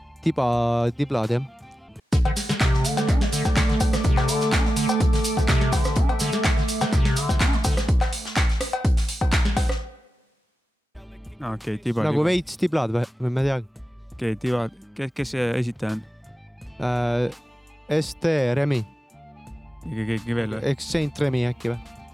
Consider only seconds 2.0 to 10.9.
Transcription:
2.12 acid bass D3, ambient pad A3, kick, closed hi-hat, cabasa
2.24 acid bass D3, ambient pad A4, closed hi-hat, cowbell
2.36 snare, closed hi-hat, open hi-hat, cabasa
2.42 ambient pad D5
2.49 acid bass D3, snare, closed hi-hat, cabasa
2.61 acid bass C3, kick, snare, clap, closed hi-hat, cowbell, cabasa
2.66 ambient pad D6
2.74 snare
2.84 acid bass D3, closed hi-hat, open hi-hat, cabasa
2.97 snare, closed hi-hat, cowbell, cabasa
3.08 acid bass D4, kick, clap, closed hi-hat, cabasa
3.21 acid bass E3, snare, closed hi-hat
3.32 acid bass D3, closed hi-hat, open hi-hat, cabasa
3.45 kick, snare, cowbell, cabasa
3.56 acid bass D3, kick, snare, clap, closed hi-hat, cabasa
3.69 acid bass D3, snare, closed hi-hat
3.80 kick, closed hi-hat, open hi-hat, cowbell, cabasa
3.93 acid bass D3, cross-stick, snare, closed hi-hat, cabasa
4.04 acid bass C3, kick, closed hi-hat, cabasa
4.17 snare, clap, closed hi-hat, cowbell
4.28 acid bass D3, closed hi-hat, open hi-hat, cabasa
4.41 snare, closed hi-hat, cabasa
4.52 acid bass D4, kick, snare, clap, closed hi-hat, cowbell, cabasa
4.65 acid bass E3, snare
4.76 acid bass D3, closed hi-hat, open hi-hat, cabasa
4.80 ambient pad E5
4.89 closed hi-hat, cowbell, cabasa
5.00 acid bass D3, kick, closed hi-hat, cabasa
5.13 acid bass D3, snare, open hi-hat
5.24 closed hi-hat, open hi-hat, cabasa
5.37 acid bass D3, kick, closed hi-hat, cowbell, cabasa
5.48 acid bass C3, kick, snare, clap, closed hi-hat, cabasa
5.61 snare, closed hi-hat
5.72 acid bass D3, kick, snare, closed hi-hat, open hi-hat, cowbell, cabasa
5.85 cross-stick, snare, closed hi-hat, cabasa
5.95 acid bass D4, kick, closed hi-hat, cabasa
6.09 acid bass E3, closed hi-hat, cowbell
6.20 acid bass D3, snare, closed hi-hat, open hi-hat, cabasa
6.32 snare, closed hi-hat, cabasa
6.44 acid bass D3, kick, snare, clap, closed hi-hat, cowbell, cabasa
6.57 acid bass D3, snare
6.68 closed hi-hat, open hi-hat, cabasa
6.81 acid bass D3, snare, closed hi-hat, cowbell, cabasa
6.92 acid bass C3, kick, clap, closed hi-hat, cabasa
7.05 snare, closed hi-hat
7.16 acid bass D3, closed hi-hat, open hi-hat, cabasa
7.29 kick, snare, cowbell, cabasa
7.40 acid bass D4, kick, snare, clap, closed hi-hat, cabasa
7.53 acid bass E3, snare, closed hi-hat
7.64 acid bass D3, kick, closed hi-hat, open hi-hat, cowbell, cabasa
7.77 cross-stick, snare, closed hi-hat, cabasa
7.88 kick, closed hi-hat
8.01 snare, clap, closed hi-hat, cowbell
8.13 closed hi-hat, open hi-hat
8.25 snare, closed hi-hat
8.36 kick, snare, clap, closed hi-hat, cowbell
8.49 snare, closed hi-hat
8.61 cross-stick, closed hi-hat, open hi-hat
8.73 closed hi-hat, cowbell
8.85 kick, closed hi-hat
8.97 snare, open hi-hat
9.09 closed hi-hat, open hi-hat
9.21 kick, closed hi-hat, cowbell
9.32 kick, snare, clap, closed hi-hat
9.45 snare, closed hi-hat
9.57 kick, snare, closed hi-hat, open hi-hat, cowbell
9.69 cross-stick, snare, closed hi-hat

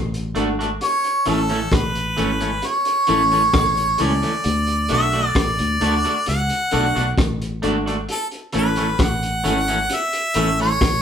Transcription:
Already playing: fingered electric bass A1
0.14 upright piano F#4 A4, closed hi-hat
0.35 fingered electric bass G#1, clean electric guitar A3 D4 F#4, upright piano A3 D4 F#4 A4, closed hi-hat
0.59 clean electric guitar A3 D4 F#4, closed hi-hat
0.81 harmonica C#5, closed hi-hat
1.04 closed hi-hat
1.26 fingered electric bass A1, clean electric guitar E3 A3 C#4, upright piano A3 C#4 E4 A4, harmonica A4, closed hi-hat
1.49 clean electric guitar E3 A3 C#4, closed hi-hat
1.72 fingered electric bass A1, harmonica B4, kick, cross-stick, closed hi-hat
1.95 closed hi-hat
2.17 fingered electric bass G#1, clean electric guitar E3 A3 C#4, upright piano A3 C#4 E4 A4, closed hi-hat
2.41 clean electric guitar E3 A3 C#4, closed hi-hat
2.62 harmonica C#5, closed hi-hat
2.85 closed hi-hat
3.07 fingered electric bass A1, clean electric guitar E3 A3 C#4, upright piano A3 C#4 E4 A4, closed hi-hat
3.32 clean electric guitar E3 A3 C#4, closed hi-hat
3.53 fingered electric bass A1, kick, cross-stick, closed hi-hat
3.77 upright piano E4 A4, closed hi-hat
3.98 fingered electric bass C#2, clean electric guitar E3 A3 C#4, upright piano A3 C#4 E4 A4, harmonica D5, closed hi-hat
4.22 clean electric guitar E3 A3 C#4, closed hi-hat
4.44 fingered electric bass D2, closed hi-hat
4.67 closed hi-hat
4.89 fingered electric bass B1, upright piano A3 D4 F#4 A4, clean electric guitar A3 D4 F#4, closed hi-hat
4.93 harmonica E5
5.12 clean electric guitar A3 D4 F#4, closed hi-hat
5.27 harmonica D5
5.35 fingered electric bass A1, harmonica D5, kick, cross-stick, closed hi-hat
5.59 fingered electric bass D2, closed hi-hat
5.80 fingered electric bass D2, upright piano A3 D4 F#4 A4, clean electric guitar A3 D4 F#4, closed hi-hat
6.04 clean electric guitar A3 D4 F#4, closed hi-hat
6.26 fingered electric bass C#2, harmonica F#5, closed hi-hat
6.50 closed hi-hat
6.71 fingered electric bass B1, upright piano A3 D4 F#4 A4, clean electric guitar A3 D4 F#4, closed hi-hat
6.95 fingered electric bass B1, clean electric guitar A3 D4 F#4, closed hi-hat
7.18 fingered electric bass A1, kick, cross-stick, closed hi-hat
7.41 upright piano F#4 A4, closed hi-hat
7.62 fingered electric bass G#1, clean electric guitar A3 D4 F#4, upright piano A3 D4 F#4 A4, closed hi-hat
7.86 clean electric guitar A3 D4 F#4, closed hi-hat
8.09 harmonica A4, closed hi-hat
8.31 closed hi-hat
8.53 fingered electric bass A1, clean electric guitar E3 A3 C#4, upright piano A3 C#4 E4 A4, closed hi-hat
8.58 harmonica B4
8.76 clean electric guitar E3 A3 C#4, closed hi-hat
8.99 fingered electric bass A1, harmonica F#5, kick, cross-stick, closed hi-hat
9.23 closed hi-hat
9.44 fingered electric bass G#1, clean electric guitar E3 A3 C#4, upright piano A3 C#4 E4 A4, closed hi-hat
9.68 clean electric guitar E3 A3 C#4, closed hi-hat
9.90 closed hi-hat
9.94 harmonica E5
10.13 closed hi-hat
10.34 fingered electric bass A1, clean electric guitar E3 A3 C#4, upright piano A3 C#4 E4 A4, closed hi-hat
10.59 clean electric guitar E3 A3 C#4, harmonica C#5, closed hi-hat
10.81 fingered electric bass A1, kick, cross-stick, closed hi-hat

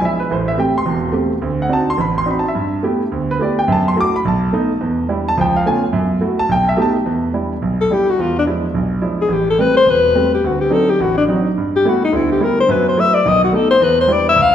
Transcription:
0.00 grand piano F3 G#3 D4 E4
0.05 grand piano E5
0.20 grand piano B4
0.31 grand piano A1 A2 C5
0.48 grand piano E5
0.58 grand piano A3 C4 G4 G5
0.78 grand piano C6
0.86 grand piano E1 E2
1.12 grand piano A3 C4 G4
1.42 grand piano D2
1.62 grand piano F#5
1.69 grand piano C4 D4 D#4 F#4
1.73 grand piano A5
1.90 grand piano C6
1.98 grand piano A1 B5
2.18 grand piano C6
2.26 grand piano C4 D4 D#4 F#4
2.30 grand piano B5
2.39 grand piano A5
2.48 grand piano E5
2.55 grand piano G2
2.83 grand piano A3 B3 E4 G4
3.12 grand piano D2
3.31 grand piano B4
3.40 grand piano A3 B3 E4 G4 D5
3.59 grand piano G5
3.68 grand piano F#2
3.72 grand piano A5
3.88 grand piano C6
3.96 grand piano A3 E4 F#4
4.01 grand piano D6
4.16 grand piano B5
4.25 grand piano B1 A5
4.53 grand piano A3 B3 D#4
4.81 grand piano E2
5.09 grand piano G3 D4 E4
5.28 grand piano A5
5.38 grand piano C#2 F3 G5
5.56 grand piano F5
5.66 grand piano A3 B3 C#4 F4 G#5
5.93 grand piano F#2
6.21 grand piano A3 E4 F#4
6.39 grand piano A5
6.49 grand piano B1 G5
6.69 grand piano E5
6.77 grand piano A3 B3 D#4 G4
6.82 grand piano A5
7.06 grand piano E2
7.34 grand piano G3 D4 E4
7.62 grand piano B1
7.81 alto saxophone A4
7.91 grand piano G3 D4 E4, alto saxophone G4
8.10 alto saxophone F#4
8.19 grand piano E2, alto saxophone F4
8.39 alto saxophone D4
8.46 grand piano F3 G#3 D4 E4
8.74 grand piano B1
9.01 grand piano F3 G#3 D4 E4
9.22 alto saxophone G#4
9.28 grand piano A1
9.33 alto saxophone G4
9.50 alto saxophone A4
9.59 grand piano G3 A3 C4, alto saxophone B4
9.77 alto saxophone C5
9.86 grand piano E1, alto saxophone B4
10.15 grand piano G3 A3 C4
10.34 alto saxophone G4
10.44 grand piano D2, alto saxophone F#4
10.61 alto saxophone G4
10.70 grand piano F#3 C4 D4 D#4, alto saxophone A4
10.90 alto saxophone G4
11.00 grand piano A1, alto saxophone F#4
11.18 alto saxophone D4
11.28 grand piano F#3 C4 D4 D#4
11.58 grand piano G2
11.76 alto saxophone G4
11.85 grand piano G3 A3 B3 E4, alto saxophone F#4
12.05 alto saxophone D#4
12.12 grand piano D2 D3, alto saxophone E4
12.32 alto saxophone G4
12.40 grand piano G3 A3 B3 E4, alto saxophone A#4
12.61 alto saxophone C5
12.69 grand piano F#2 F#3, alto saxophone B4
12.89 alto saxophone C5
12.97 grand piano F#3 A3 E4, alto saxophone E5
13.14 alto saxophone D5
13.26 grand piano B1 D#3, alto saxophone D#5
13.44 alto saxophone F#4
13.53 grand piano A3 B3 D#4, alto saxophone A4
13.71 alto saxophone C5
13.80 grand piano E2, alto saxophone B4
14.01 alto saxophone C5
14.08 grand piano G3 D4 E4
14.13 alto saxophone D5
14.29 alto saxophone E5
14.36 grand piano C#2
14.42 alto saxophone F5

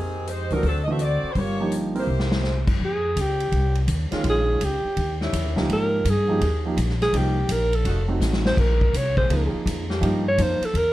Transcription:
Already playing: upright bass F2, saxophone section D#3 C4 G4 G#4
0.27 saxophone section G#3 D#4 G4 C5, closed hi-hat
0.50 upright bass C#2, grand piano E3 A3 D4 F#4, saxophone section G3 C4 D#4 A#4, open hi-hat
0.63 upright bass D2, saxophone section F#3 C4 D4 A4, kick, open hi-hat
0.83 saxophone section D#5
0.87 grand piano E3 A3 D4 F#4, saxophone section C4 F#4 A4 E5
0.99 saxophone section C4 F#4 A4 D5, closed hi-hat
1.23 muted upright bass stroke
1.32 upright bass G1, saxophone section C5, kick, open hi-hat
1.37 saxophone section A#3 F4 G4 C#5
1.60 grand piano F3 A#3 D#4 G4
1.72 closed hi-hat
1.95 grand piano A#3 C4 E4 A#4, saxophone section A#3, open hi-hat
1.99 saxophone section E4 G4 C5
2.07 upright bass C2
2.20 snare
2.32 snare
2.44 snare
2.67 upright bass F#2, kick, crash
2.80 upright bass F2, kick
2.85 alto saxophone G#4
3.16 upright bass C#2, kick, hi-hat pedal, ride
3.20 alto saxophone G4
3.40 ride
3.52 upright bass C2, kick, ride
3.75 ride
3.87 upright bass D#2, kick, hi-hat pedal, ride
4.11 saxophone section C#3 G#3 A#3 F4, grand piano D#3 G#3 C#4 F4, muted upright bass stroke, snare, ride
4.24 upright bass A#1, kick, ride
4.30 alto saxophone G#4
4.60 upright bass C#2, kick, hi-hat pedal, ride
4.65 alto saxophone G4
4.84 muted upright bass stroke
4.97 upright bass D#2, kick, ride
5.21 saxophone section D#3 G3 C#4 E4, snare
5.33 upright bass E2, kick, hi-hat pedal, ride
5.44 upright bass D#2
5.56 upright bass C#2, grand piano F3 A#3 D#4 G4, snare
5.68 upright bass G#2, kick, ride
5.73 alto saxophone A#4
6.05 upright bass G2, kick, hi-hat pedal, ride
6.10 alto saxophone G#4
6.28 grand piano F3 A#3 D#4 G4
6.41 upright bass D#2, saxophone section C3 G#3 A#3 G4, kick, ride
6.65 grand piano F3 A#3 D#4 G4
6.77 upright bass A#1, kick, hi-hat pedal, ride
6.89 snare
7.02 alto saxophone G#4, snare, ride
7.13 upright bass C2, saxophone section D#3 A#3 C4 G4, grand piano F3 A#3 D#4 G4, kick, ride
7.17 alto saxophone G4
7.48 upright bass A#1, alto saxophone A#4, kick, hi-hat pedal, ride
7.73 alto saxophone A4, ride
7.85 upright bass F1, saxophone section F3 A3 D#4 F#4, kick, ride
8.08 grand piano A3 C4 D#4 F#4
8.20 upright bass A1, snare, hi-hat pedal
8.33 snare
8.45 alto saxophone C5, snare
8.57 upright bass A#1, alto saxophone A#4, kick, crash
8.81 kick
8.93 upright bass C2, alto saxophone C#5, kick, hi-hat pedal, ride
9.17 saxophone section C#3 A#3 C4 G#4, alto saxophone C5, kick
9.29 upright bass C#2, grand piano F3 A#3 D#4 G#4, kick, ride
9.54 muted upright bass stroke
9.66 upright bass F2, kick, hi-hat pedal, ride
9.89 saxophone section F3 A#3 C#4 G4, snare
10.01 upright bass G2, grand piano F3 A#3 D#4 G4, kick, ride
10.28 alto saxophone C#5
10.38 upright bass F2, grand piano F3 A#3 D#4 F4, kick, hi-hat pedal, ride
10.42 alto saxophone C5
10.61 muted upright bass stroke, ride
10.65 alto saxophone A4
10.73 upright bass E2, kick, ride
10.78 alto saxophone A#4

